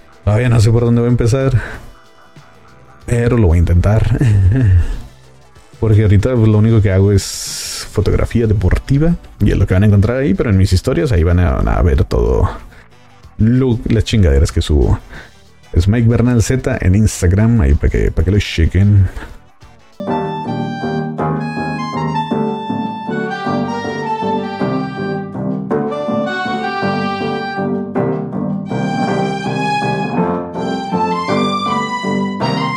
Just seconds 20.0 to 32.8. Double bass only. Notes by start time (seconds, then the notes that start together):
20.07 D#2
20.45 A#1
20.82 D#2
21.19 D#2
21.57 D#2
21.94 D#2
22.31 D2
22.69 A1
23.07 D2
23.45 G1
23.84 D2
24.22 G1
24.60 C2
24.97 G1
25.34 C2
25.71 D2
26.08 A1
26.45 D2
26.83 G1
27.19 D2
27.58 G1
27.96 C2
28.34 G1
28.71 C2
28.89 A#1
29.07 C2
29.44 C2
29.82 C2
30.01 D#2
30.19 F2
30.55 C2
30.92 F2
31.29 G1
31.66 D2
32.04 G1
32.41 C2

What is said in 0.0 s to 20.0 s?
Todavía no sé por dónde voy a empezar. Pero lo voy a intentar. Porque ahorita lo único que hago es fotografía deportiva. Y es lo que van a encontrar ahí. Pero en mis historias ahí van a, ver todo. las chingaderas que subo. Es Mike Bernal Z en Instagram. Ahí para que, para que lo chequen.